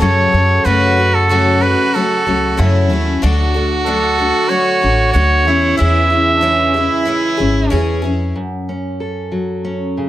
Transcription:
Already playing: C#3 F#3 A3 F#4 A4
0.00 F#2 C#3 F#3 A3 C#4 A4 C#5
0.32 F#2 F#3 A3 C#4 A4
0.64 F#2 C#3 F#3 A3 C#4 F#4 A4 B4
0.97 F#3 A3 C#4 A4
1.14 A4
1.29 F#2 C#3 F#3 A3 C#4 F#4 A4
1.61 F#3 A3 C#4 A4 B4
1.94 F#3 A3 C#4 A4
2.25 C#2 F#3 A3 C#4 A4
2.57 F#2 C#3 F#3 A3 C#4 E4 A4
2.90 D#2 F#3 A3 C#4 A4
3.22 D2 D3 F#3 A3 D4 F#4 A4
3.54 A3 D4 A4
3.85 D3 F#3 A3 D4 A4
4.18 A3 D4 A4
4.49 F#3 A3 D4 A4 C#5
4.81 A1 A3 D4 A4
5.13 D2 D3 F#3 A3 D4 A4 C#5
5.45 E2 C#3 E3 G#3 C#4 E4 G#4
5.77 E2 E3 C#4 E4 G#4 E5
6.10 C#4 E4 G#4
6.36 D4
6.41 E3 C#4 E4 G#4
6.74 C#4 E4 G#4
7.05 E3 C#4 E4 G#4
7.37 G#1 C#4 E4 G#4
7.70 E2 E3 C#4 E4 G#4
8.02 F2 C#4 E4 G#4
8.36 F#2
8.69 C#4
9.00 A4
9.32 F#3
9.65 C#4
9.97 C#3

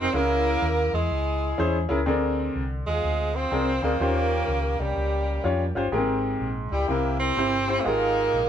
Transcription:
Already playing: C4 C5
0.13 C#2 C#3 A#3 C#4 E4 G#4 A#4
0.62 D#2
0.93 E2 G#3 E4 G#4
1.11 C#2
1.58 E2 C#4 E4 G#4 C5
1.89 C#2 C#4 E4 G#4 A#4
2.06 D2 D3 C4 D4 G#4 A#4
2.55 C2
2.86 D#2 G#3 C4 F4 G#4
3.04 D2
3.35 C4 F4 G#4 C5
3.51 C2 C4 D4 G#4 A#4
3.82 D2 A#3 C4 D4 G#4 A#4
4.00 D#2 D#3 C#4 F4 G4 A#4 C5
4.48 C#2
4.79 C2 G3 A#3 C#4 G4
4.96 C#2
5.44 F2 C#4 F4 G4 C#5
5.75 G1 C#4 F4 G4 C5
5.92 G#1 G#2 A#3 G4 G#4 A#4
5.97 C4
6.40 A#1
6.71 C#2 G3 A#3 E4 G4
6.88 C2 C3 A#3 C4 E4 G4 A#4
7.19 C4 E4 G4 C5
7.37 G1 C4 E4 G4 C5
7.68 C4 E4 G4 C5
7.80 A3
7.84 G#1 G#2 A#3 D#4 F4 G4 G#4 A#4
8.34 A#1

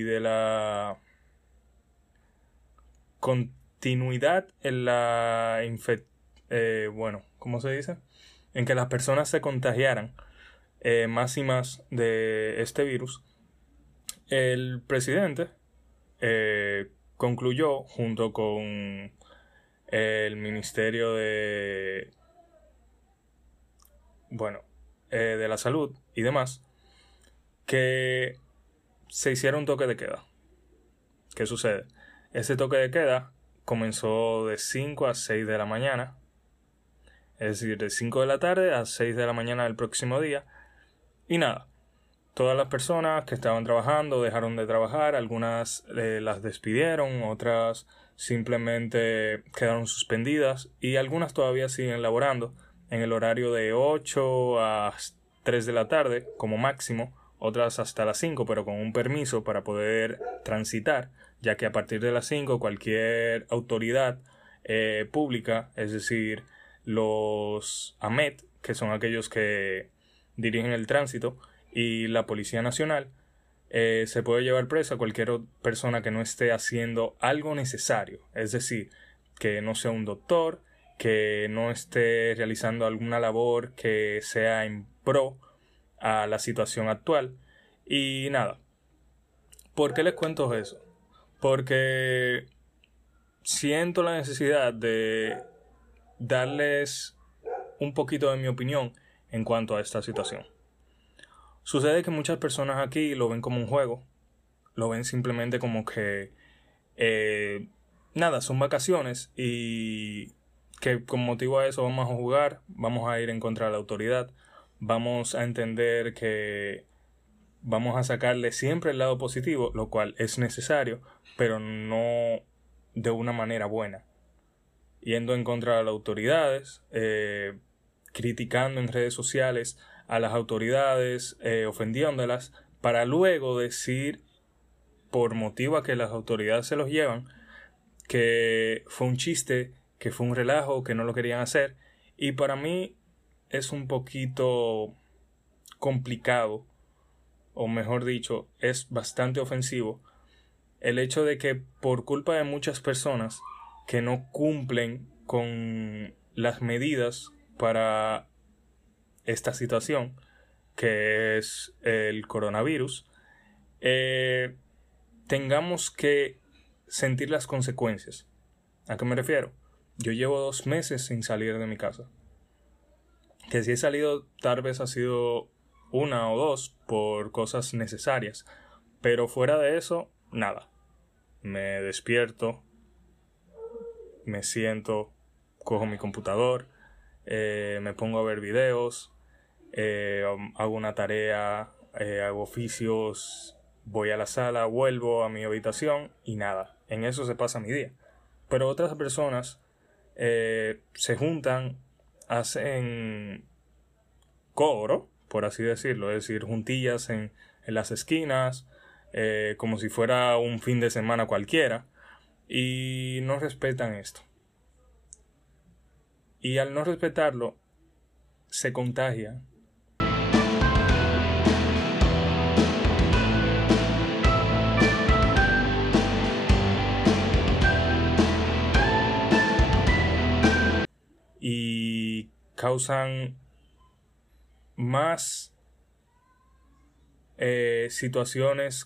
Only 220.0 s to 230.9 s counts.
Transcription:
Already playing: A1 E5
220.05 A2 E3 A3 C4 E4
220.32 A2 E3 A3 C4 E4 D5, snare, crash
220.49 snare
220.61 C2 A2 E3 A3 C4 E4 C5, kick
220.75 F#1, kick
220.88 E1 E2 B2 E3 G3 B3 E4 B4, kick, crash
221.16 E2 B2 E3 G3 B3 E4
221.44 E2 B2 E3 G3 B3 E4, snare, crash
221.71 E2 B2 E3 G3 B3 E4, snare
221.99 E2 B2 E3 G3 B3 E4, kick, crash
222.27 E2 B2 E3 G3 B3 E4
222.55 E2 B2 E3 G3 B3 E4, snare, crash
222.84 E1 E2 B2 E3 G3 B3 E4, kick
222.99 E2, kick
223.12 A1 A2 E3 A3 C4 E4 B4, kick, crash
223.41 A2 E3 A3 C4 E4
223.69 A2 E3 A3 C4 E4, snare, crash
223.98 A2 E3 A3 C4 E4
224.23 A1 A2 E3 A3 C4 E4 E5, kick, crash
224.51 A2 E3 A3 C4 E4
224.77 A2 E3 A3 C4 D5, snare, crash
224.81 E4
225.08 C2 A2 E3 A3 C4 E4 E5, kick
225.23 A1, kick
225.35 G1 G2 D3 G3 B3 D4 G4 G5, kick, crash
225.64 G2 D3 G3 B3 D4 G4
225.92 G2 D3 G3 B3 D4 G4, snare, crash
226.19 G2 D3 G3 B3 D4 G4
226.23 snare
226.47 G2 D3 G3 B3 D4 G4, kick, crash
226.77 G1 G2 D3 G3 B3 D4 G4
227.05 F#1 G2 D3 G3 B3 D4 G4, snare, crash
227.32 E1 G2 D3 G3 B3 D4 G4, kick
227.48 kick
227.61 E1 E2 B2 E3 G3 B3 E4 G5, kick, crash
227.89 E2 B2 E3 G3 B3 E4
228.17 E2 B2 E3 G3 B3 E4, snare, crash
228.45 E2 B2 E3 G3 B3 E4
228.73 A1 A2 E3 A3 C4 E4 A5, kick, crash
229.01 A2 E3 A3 C4 E4
229.30 A2 E3 A3 C4 E4 A5, snare, crash
229.46 snare
229.59 C2 A2 E3 A3 C4 E4, kick
229.73 F#1, kick
229.86 E1 E2 B2 E3 G3 B3 E4 B5, kick, crash
230.16 E2 B2 E3 G3 B3 E4
230.43 E2 B2 E3 G3 B3 E4 G5, snare, crash
230.71 E2 B2 E3 G3 B3 E4

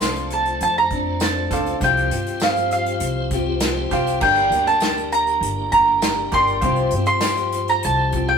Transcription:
Already playing: C2 A3 D4 F4 A4 C5 D5 F5 C6
0.00 F3 C4, snare, closed hi-hat, tambourine
0.04 D4 A4
0.16 closed hi-hat
0.30 A5, closed hi-hat
0.45 closed hi-hat
0.61 F2 A5, closed hi-hat
0.78 A#5
0.91 C4 D4, kick, closed hi-hat
1.20 F3 C4 D4 A4 A5, snare, closed hi-hat, tambourine
1.50 C#2 C4 D4 A4 C5 D5 F5, kick, snare, closed hi-hat
1.66 closed hi-hat
1.80 C2 C3 F3 C4 F4 G4 C5 F5 G5, kick, closed hi-hat
1.97 closed hi-hat
2.10 G2 C4 F4 G4, closed hi-hat
2.27 closed hi-hat
2.40 F3 C4 F4 F5, snare, closed hi-hat, tambourine
2.44 G4
2.56 closed hi-hat
2.71 F5, closed hi-hat
2.86 closed hi-hat
3.00 C2, closed hi-hat
3.31 F4 G4, kick, closed hi-hat
3.35 C4
3.60 F3 C4 F4 G4, snare, closed hi-hat, tambourine
3.91 C2 C4 F4 G4 C5 F5 G5, kick, snare, closed hi-hat
4.07 closed hi-hat
4.21 G1 G2 D3 G3 A#3 D4 G4 A#4 D5 G5, kick, crash
4.25 A#3 G4
4.36 closed hi-hat
4.50 D2 G4, closed hi-hat
4.55 G3 A#3 D4
4.67 A5, closed hi-hat
4.80 G3, snare, closed hi-hat, tambourine
4.85 A#3 D4 G4
4.97 closed hi-hat
5.12 A#5, closed hi-hat
5.27 closed hi-hat
5.41 G1, closed hi-hat
5.72 A#3 D4 G4 A#5, kick, closed hi-hat
5.76 G3
6.02 G3 A#3 D4 G4, snare, closed hi-hat, tambourine
6.32 G1 G4 A#4 D5 G5 C6, kick, snare, closed hi-hat
6.36 G3 A#3 D4
6.47 closed hi-hat
6.61 C2 C3 F3 C4 F4 G4 C5 F5 G5, kick, closed hi-hat
6.76 closed hi-hat
6.91 G2, closed hi-hat
6.95 C4 F4 G4
7.06 C6, closed hi-hat
7.21 F3 C4, snare, closed hi-hat, tambourine
7.25 F4 G4
7.37 closed hi-hat
7.52 closed hi-hat
7.68 A#5, closed hi-hat
7.83 C2 A5, closed hi-hat
8.12 C4 F4 G4, kick, closed hi-hat
8.29 G5

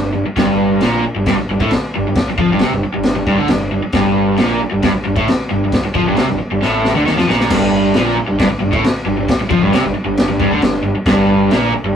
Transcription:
Already playing: G1 G2
0.13 G1 G2
0.26 muted picked electric bass stroke, muted overdriven electric guitar stroke
0.37 G1 G2, kick, snare, crash
0.81 A#1 A#2, snare, crash
1.05 muted overdriven electric guitar stroke, muted picked electric bass stroke
1.15 G1 G2
1.26 G1 G2, kick, snare, crash
1.38 muted picked electric bass stroke, muted overdriven electric guitar stroke
1.49 G1 G2
1.60 A1 A2, kick
1.71 muted overdriven electric guitar stroke, muted picked electric bass stroke, snare, crash
1.96 G1 G2
2.07 G1 G2
2.15 muted picked electric bass stroke, muted overdriven electric guitar stroke, kick, snare, crash
2.29 muted picked electric bass stroke, muted overdriven electric guitar stroke
2.38 F2 F3, kick
2.50 G1 G2
2.59 C2 C3, snare, crash
2.72 G1 G2
2.84 muted overdriven electric guitar stroke, muted picked electric bass stroke
2.94 G1 G2
3.03 snare, crash
3.16 G1 G2
3.27 G1 G2, kick
3.38 D2 D3
3.48 G1 G2, snare, crash
3.71 G1 G2
3.83 muted picked electric bass stroke, muted overdriven electric guitar stroke
3.92 G1 G2, kick, snare, crash
4.38 A#1 A#2, snare, crash
4.61 muted overdriven electric guitar stroke, muted picked electric bass stroke
4.71 G1 G2
4.83 G1 G2, kick, snare, crash
4.94 muted overdriven electric guitar stroke, muted picked electric bass stroke
5.05 G1 G2
5.16 A1 A2, kick
5.28 muted overdriven electric guitar stroke, muted picked electric bass stroke, snare, crash
5.51 G1 G2
5.64 G1 G2
5.72 muted picked electric bass stroke, muted overdriven electric guitar stroke, kick, snare, crash
5.85 muted overdriven electric guitar stroke, muted picked electric bass stroke
5.94 F2 F3, kick
6.07 G1 G2
6.16 C3, snare, crash
6.21 C2
6.29 G1 G2
6.39 muted overdriven electric guitar stroke, muted picked electric bass stroke
6.51 G1 G2
6.62 A1 A2, snare
6.85 snare
6.95 D2 D3
7.05 D#2 D#3, snare
7.17 F2 F3, snare
7.28 A#1 A#2, snare
7.40 snare
7.50 G1 G2, kick, snare, crash
7.94 A#1 A#2, snare, crash
8.18 muted overdriven electric guitar stroke, muted picked electric bass stroke
8.28 G1 G2
8.39 G1 G2, kick, snare, crash
8.50 muted overdriven electric guitar stroke, muted picked electric bass stroke
8.60 G1 G2
8.72 A1 A2, kick
8.84 muted overdriven electric guitar stroke, muted picked electric bass stroke, snare, crash
9.06 G1 G2
9.17 G1 G2
9.28 muted picked electric bass stroke, muted overdriven electric guitar stroke, kick, snare, crash
9.41 muted overdriven electric guitar stroke, muted picked electric bass stroke
9.50 F2 F3, kick
9.62 G1 G2
9.72 C2 C3, snare, crash
9.84 G1 G2
9.95 muted picked electric bass stroke, muted overdriven electric guitar stroke
10.05 G1 G2
10.17 snare, crash
10.28 G1 G2
10.40 G1 G2, kick
10.51 D2 D3
10.60 G1 G2, snare, crash
10.83 G1 G2
10.95 muted picked electric bass stroke, muted overdriven electric guitar stroke
11.06 G1 G2, kick, snare, crash
11.50 A#1 A#2, snare, crash
11.72 muted picked electric bass stroke, muted overdriven electric guitar stroke
11.84 G1 G2

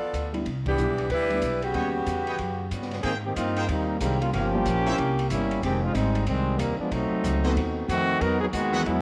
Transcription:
Already playing: B3 F4 A4 D5
0.01 muted upright bass stroke
0.13 D2, kick, hi-hat pedal, ride
0.33 G3 B3 D4 E4, ride
0.45 C2, kick, ride
0.66 E3 B3 D4 G4, kick, ride
0.77 B1 G3 B3 D4 E4, hi-hat pedal
0.98 ride
1.10 D2 G3 D4 E4 B4, kick, ride
1.29 G3 B3 D4 E4, ride
1.42 B1, kick, hi-hat pedal, ride
1.62 C#3 B3 F#4 G4, ride
1.74 D#2 G3 B3 C#4 B4 C#5 D#5 F#5 G5, kick, ride
2.06 E2, kick, hi-hat pedal, ride
2.27 B4 C#5 D#5 G5, ride
2.39 F#2, kick, ride
2.70 G2 C#3 G3 B3 F#4, kick, hi-hat pedal, ride
2.82 snare
2.91 snare, ride
3.03 G#2 D#3 A#3 C4 G#4 A#4 C5 G5, kick, ride
3.25 D#3 A#3 C4 G4
3.36 G2 A#3 C4 D#4 F4, kick, hi-hat pedal, ride
3.56 G#4 A#4 C5 G5, ride
3.68 D#2 G3 A#3 C4 D#4, kick, ride
4.00 C2 D#3 G3 G#3 A#3 C4 D#4 G4, kick, hi-hat pedal, ride
4.21 G3 A#3 C#4 F4, ride
4.33 G1 F3 A#3 C#4 G4 A#4 C#5 F5, kick, ride
4.54 G3 A#3 C#4 F4 G4
4.65 A#1, kick, hi-hat pedal, ride
4.86 A#3 C4 C#4 E4 G4 A#4 C5 C#5 E5, ride
4.98 C2, kick, ride
5.19 ride
5.30 G1 G3 A#3 C#4 E4, kick, hi-hat pedal, ride
5.51 ride
5.62 F1 D#3 G#3 C4 G4, kick, ride
5.84 G#3 C4 D#4 F4
5.94 G#1 G3 G#3 C4 D#4, kick, hi-hat pedal, ride
6.15 ride
6.26 C2 D#3 G3 G#3 C4, kick, ride
6.58 D#2 C3 D#3 G3 A#3, kick, hi-hat pedal, ride
6.78 F3 G#3 B3 D4, muted upright bass stroke
6.91 B1 F#3 A3 C4 D#4, kick, ride
7.11 muted upright bass stroke
7.24 C#2, kick, hi-hat pedal, ride
7.44 A3 B3 C4 D#4 F#4 A4 B4 C5 D#5, snare, ride
7.56 D#2, kick, ride
7.88 F2 D#3 A3 C4 F#4, kick, hi-hat pedal, ride
8.21 E2 F#3 B3 D#4 A#4, kick, ride
8.41 F#3 B3 D#4 G#4
8.53 D#2 D#3 G#3 B3 F#4, kick, hi-hat pedal, ride
8.73 E3 G#3 B3 D#4 F#4 G#4 D#5 E5 F#5, ride
8.85 E2 F#3 G#3 B3 E4, kick, ride

